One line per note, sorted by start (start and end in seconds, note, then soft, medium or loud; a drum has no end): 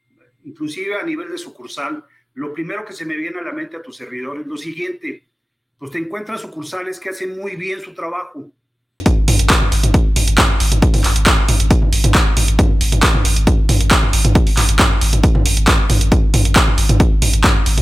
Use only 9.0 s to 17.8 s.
9.06 kick loud
9.06 closed hi-hat medium
9.06 mid tom medium
9.17 9.27 G#1 medium
9.28 9.39 G#1 loud
9.28 mid tom medium
9.28 open hi-hat loud
9.39 9.50 G#1 medium
9.39 closed hi-hat medium
9.50 kick loud
9.50 clap loud
9.50 closed hi-hat medium
9.61 9.71 G#1 medium
9.61 mid tom medium
9.72 9.83 G#1 loud
9.72 open hi-hat loud
9.83 9.94 G#1 medium
9.83 closed hi-hat medium
9.83 mid tom medium
9.94 kick loud
9.94 closed hi-hat medium
10.06 10.16 G#1 medium
10.16 10.27 G#1 loud
10.16 mid tom medium
10.16 open hi-hat loud
10.28 10.38 G#1 medium
10.28 closed hi-hat medium
10.38 kick loud
10.38 clap loud
10.38 closed hi-hat medium
10.38 mid tom medium
10.50 10.60 G#1 medium
10.60 10.71 G#1 loud
10.60 open hi-hat loud
10.72 10.82 G#1 medium
10.72 closed hi-hat medium
10.72 mid tom medium
10.82 kick loud
10.82 closed hi-hat medium
10.94 11.04 G#1 medium
10.94 mid tom medium
10.94 open hi-hat medium
11.04 11.15 G#1 loud
11.04 clap soft
11.04 open hi-hat loud
11.16 11.26 G#1 medium
11.16 closed hi-hat medium
11.26 kick loud
11.26 clap loud
11.26 closed hi-hat medium
11.26 mid tom medium
11.38 11.48 G#1 medium
11.48 11.59 G#1 loud
11.48 mid tom medium
11.48 open hi-hat loud
11.60 11.70 G#1 medium
11.60 closed hi-hat medium
11.71 kick loud
11.71 closed hi-hat medium
11.82 11.92 G#1 medium
11.82 mid tom medium
11.93 12.03 G#1 loud
11.93 open hi-hat loud
12.04 12.14 G#1 medium
12.04 closed hi-hat medium
12.04 mid tom medium
12.15 kick loud
12.15 clap loud
12.15 closed hi-hat medium
12.26 12.36 G#1 medium
12.37 12.48 G#1 loud
12.37 mid tom medium
12.37 open hi-hat loud
12.48 12.59 G#1 medium
12.48 closed hi-hat medium
12.59 kick loud
12.59 closed hi-hat medium
12.59 mid tom medium
12.70 12.80 G#1 medium
12.81 12.92 G#1 loud
12.81 open hi-hat loud
12.92 13.03 G#1 medium
12.92 closed hi-hat medium
12.92 mid tom medium
13.03 kick loud
13.03 clap loud
13.03 closed hi-hat medium
13.14 13.24 G#1 medium
13.14 mid tom medium
13.25 13.36 G#1 medium
13.25 open hi-hat loud
13.36 13.47 G#1 medium
13.36 closed hi-hat medium
13.47 kick loud
13.47 closed hi-hat medium
13.47 mid tom medium
13.58 13.68 G#1 medium
13.69 13.80 G#1 loud
13.69 mid tom medium
13.69 open hi-hat loud
13.81 13.91 G#1 medium
13.81 closed hi-hat medium
13.91 kick loud
13.91 clap loud
13.91 closed hi-hat medium
14.03 14.13 G#1 medium
14.03 mid tom medium
14.13 14.24 G#1 loud
14.13 open hi-hat loud
14.25 14.35 G#1 medium
14.25 closed hi-hat medium
14.25 mid tom medium
14.35 kick loud
14.35 closed hi-hat medium
14.47 14.57 G#1 medium
14.47 open hi-hat medium
14.57 14.68 G#1 loud
14.57 clap soft
14.57 mid tom medium
14.57 open hi-hat loud
14.69 14.79 G#1 medium
14.69 closed hi-hat medium
14.79 kick loud
14.79 clap loud
14.79 closed hi-hat medium
14.79 mid tom loud
14.91 15.01 G#1 medium
15.01 15.12 G#1 loud
15.01 open hi-hat loud
15.13 15.23 G#1 medium
15.13 closed hi-hat medium
15.13 mid tom medium
15.23 kick loud
15.23 closed hi-hat medium
15.35 15.45 G#1 medium
15.35 mid tom loud
15.46 15.56 G#1 medium
15.46 open hi-hat loud
15.57 15.67 G#1 medium
15.57 closed hi-hat medium
15.68 kick loud
15.68 clap loud
15.68 closed hi-hat medium
15.68 mid tom medium
15.79 15.89 G#1 medium
15.90 16.01 G#1 loud
15.90 mid tom medium
15.90 open hi-hat loud
16.01 16.12 G#1 medium
16.01 closed hi-hat medium
16.12 kick loud
16.12 closed hi-hat medium
16.12 mid tom medium
16.23 16.33 G#1 medium
16.34 16.45 G#1 loud
16.34 mid tom loud
16.34 open hi-hat loud
16.45 16.56 G#1 medium
16.45 closed hi-hat medium
16.56 kick loud
16.56 clap loud
16.56 closed hi-hat medium
16.67 16.77 G#1 medium
16.67 mid tom medium
16.78 16.89 G#1 medium
16.78 open hi-hat loud
16.89 17.00 G#1 medium
16.89 closed hi-hat medium
16.89 mid tom medium
17.00 kick loud
17.00 closed hi-hat medium
17.11 17.21 G#1 medium
17.22 17.33 G#1 loud
17.22 mid tom medium
17.22 open hi-hat loud
17.33 17.44 G#1 medium
17.33 closed hi-hat medium
17.44 kick loud
17.44 clap loud
17.44 closed hi-hat medium
17.44 mid tom medium
17.55 17.65 G#1 medium
17.66 17.77 G#1 loud
17.66 open hi-hat loud
17.78 17.81 G#1 medium
17.78 closed hi-hat medium
17.78 mid tom medium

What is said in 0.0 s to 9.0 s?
inclusive a nivel de sucursal, lo primero que se me viene a la mente a tus servidores es lo siguiente, pues te encuentras sucursales que hacen muy bien su trabajo.